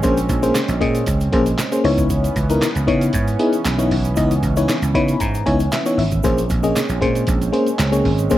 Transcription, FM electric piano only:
0.03 A#3 C#4 G#4 C5
0.42 A#3 C#4 G#4 C5
0.80 A#3 C#4 G#4 D#5
1.32 A#3 C#4 G#4 C5
1.72 A#3 C#4 G#4 C5
1.84 B3 D#4 E4 C#5
2.50 B3 D#4 E4 A#4
2.87 B3 D#4 E4 C#5
3.39 B3 D#4 E4 G#4
3.78 B3 D#4 E4 C#5
4.16 B3 D#4 E4 D#5
4.57 B3 D#4 E4 C#5
4.94 B3 D#4 E4 C#5 B5
5.21 A#5
5.46 B3 D#4 E4 C#5 G#5
5.72 E5
5.86 B3 D#4 E4 C#5
5.98 E5
6.24 A#3 C#4 G#4 C5
6.63 A#3 C#4 G#4 D#5
7.01 A#3 C#4 G#4 C5
7.52 A#3 C#4 G#4 C5
7.91 A#3 C#4 G#4 C#5
8.30 A#3 C#4 G#4 C5

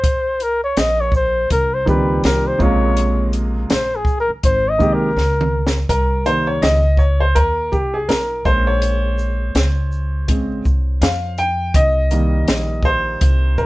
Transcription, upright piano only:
1.85 A#2 D#3 G3 C4 G4
2.58 C3 C#3 G#3 A#3 F4
4.78 D#3 G#3 A#3 C4 G4
5.89 A#4
6.26 D#3 G3 A#3 C5
6.47 C#5
6.62 D#5
6.99 C#5
7.20 C5
7.35 A#4
7.72 G4
7.94 G#4
8.09 A#4
8.45 G#3 C#4 C5
8.67 C#5
10.28 C#3 G#3 C4
11.02 F5
11.39 G5
11.76 D#5
12.11 D#3 G3 A#3
12.85 C5
13.58 A#4

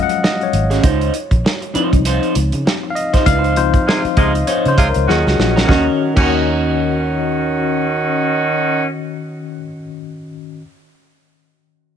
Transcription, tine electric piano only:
Already playing: F3 F#3 G#3 C#4 D#5 F5 F#5
0.03 F#5
0.24 D#5
0.43 C#5
1.73 F3 C4 D#4
2.90 F5
2.95 D#5
3.26 F5
3.56 F3 C4 D#4 C5
4.17 D#5
4.47 C#5
4.68 C5
4.89 A#4
5.08 F#3 C#4 F4 G#4
5.30 F#4
5.66 D#3 C#4 F#4
5.71 D#5
6.14 D#3 C#4 F#4
6.19 D#5

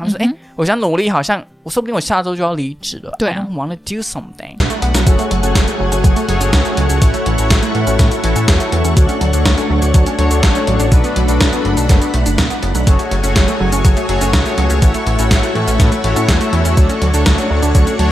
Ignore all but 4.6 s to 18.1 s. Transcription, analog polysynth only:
5.07 F#4 G#4 A4 C#5
5.43 F#4 G#4 A4 C#5
6.29 F#4 G#4 A4 C#5
7.02 E4 F#4 A4 C#5
7.38 E4 F#4 A4 C#5
8.24 E4 F#4 A4 C#5
8.97 D4 F#4 A4 C#5
9.33 D4 F#4 A4 C#5
10.19 D4 F#4 A4 C#5
10.92 D4 F#4 A4 B4
11.28 D4 F#4 A4 B4
12.87 F#4 G#4 A4 C#5
13.24 F#4 G#4 A4 C#5
14.09 F#4 G#4 A4 C#5
14.82 E4 F#4 A4 C#5
15.19 E4 F#4 A4 C#5
16.04 E4 F#4 A4 C#5
16.77 D4 F#4 A4 C#5
17.14 D4 F#4 A4 C#5
17.99 D4 F#4 A4 C#5

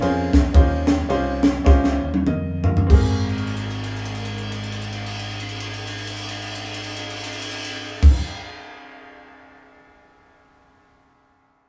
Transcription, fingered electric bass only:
0.02 F2
0.33 E2
0.55 D#2
1.09 C2
1.66 C#2
2.02 D#2
2.27 F2
2.90 G#1

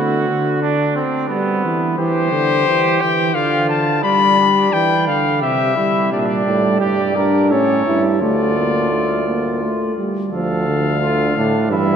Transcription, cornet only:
1.97 C5
3.01 G5
3.34 F5
3.69 A5
4.03 B5
4.72 G5
5.07 F5
5.42 E5
6.12 D5
6.19 E5
6.26 D5
6.81 D5
7.51 C#5
8.22 D5
10.33 F5
11.71 E5

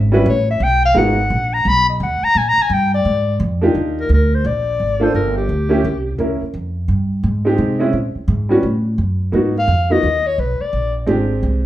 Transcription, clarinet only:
0.29 C#5
0.51 E5
0.63 G5
0.85 F5
0.98 F#5
1.54 A#5
1.68 B5
1.90 D#5
2.03 F#5
2.24 A#5
2.38 G#5
2.49 A#5
2.62 G#5
2.73 G5
2.94 D5
4.00 A#4
4.13 A#4
4.35 C5
4.46 D5
5.03 C5
5.15 A#4
5.37 G4
9.59 F5
9.92 D#5
10.27 C#5
10.40 B4
10.61 D5

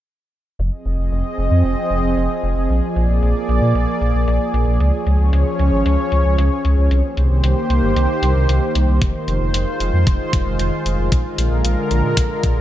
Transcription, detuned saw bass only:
0.59 F1
0.85 F1
0.98 F1
1.12 F1
1.38 F1
1.51 F2
1.64 F1
1.91 F1
2.04 F1
2.17 F1
2.43 F1
2.56 F1
2.70 A#1
2.96 A#1
3.09 A#1
3.22 A#1
3.49 A#1
3.62 A#2
3.75 A#1
4.01 A#1
4.14 A#1
4.28 A#1
4.54 A#1
4.67 A#1
4.80 C#2
5.06 C#2
5.20 C#2
5.33 C#2
5.59 C#2
5.72 G#1
5.86 C#2
6.12 C#2
6.25 C#2
6.38 C#2
6.65 C#2
6.78 C#2
6.91 C2
7.17 C2
7.30 C2
7.44 C2
7.70 C2
7.83 G1
7.96 C2
8.22 C2
8.36 C2
8.49 C2
8.75 C2
8.88 C2
9.02 F1
9.28 F1
9.41 F1
9.54 F1
9.80 F1
9.93 F2
10.07 F1
10.33 F1
10.46 F1
10.59 F1
10.86 F1
10.99 F1
11.12 A#1
11.38 A#1
11.51 A#1
11.64 A#1
11.91 A#1
12.04 A#2
12.17 A#1
12.43 A#1
12.57 A#1

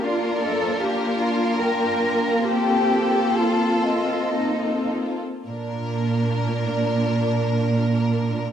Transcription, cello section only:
0.04 F4
0.41 A4
0.79 G4
1.19 F4
1.59 A#4
2.45 G4
3.35 F4
4.35 D#4
5.49 A#2

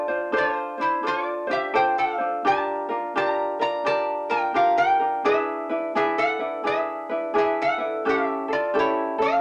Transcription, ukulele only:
0.08 D4 F4 C5
0.32 D4 F4 A4 C5
0.78 D4 C5
1.03 D4 F4 A4 C5
1.47 D4 F4 C5
1.74 D4 F4 A4 C5
2.18 D4 F4 C5
2.45 D4 F4 G4 A#4
2.89 D4 F4 A#4
3.16 D4 F4 G4 A#4
3.59 D4 F4 A#4
3.85 D4 F4 G4 A#4
4.30 D4 F4 A#4
4.54 D4 F4 G4 A#4
4.99 D4 F4 A#4
5.25 D4 E4 G#4 B4
5.69 D4 E4 B4
5.95 D4 E4 G#4 B4
6.39 D4 E4 B4
6.64 D4 E4 G#4 B4
7.10 D4 E4 B4
7.34 D4 E4 G#4 B4
7.78 D4 E4 B4
8.05 C#4 E4 G4 A4
8.48 A4
8.74 C#4 E4 G4 A4
9.18 C#4 A4

